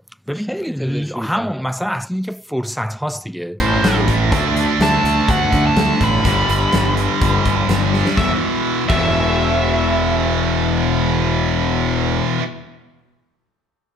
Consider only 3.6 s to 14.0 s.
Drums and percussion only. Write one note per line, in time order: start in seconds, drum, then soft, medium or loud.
3.60 kick medium
3.60 closed hi-hat medium
3.84 snare loud
3.84 closed hi-hat medium
4.08 kick medium
4.08 closed hi-hat medium
4.32 kick loud
4.32 closed hi-hat medium
4.56 closed hi-hat medium
4.81 snare loud
4.81 closed hi-hat medium
5.05 closed hi-hat medium
5.29 kick loud
5.29 closed hi-hat medium
5.53 kick medium
5.53 closed hi-hat medium
5.76 snare loud
5.76 closed hi-hat medium
6.01 kick medium
6.01 closed hi-hat medium
6.25 kick medium
6.25 closed hi-hat medium
6.49 closed hi-hat medium
6.72 snare loud
6.72 closed hi-hat medium
6.97 closed hi-hat medium
7.21 kick loud
7.21 closed hi-hat medium
7.45 kick medium
7.45 closed hi-hat medium
7.69 snare medium
7.69 closed hi-hat medium
7.94 snare soft
8.06 snare medium
8.17 kick medium
8.17 snare medium
8.90 kick medium
8.90 crash medium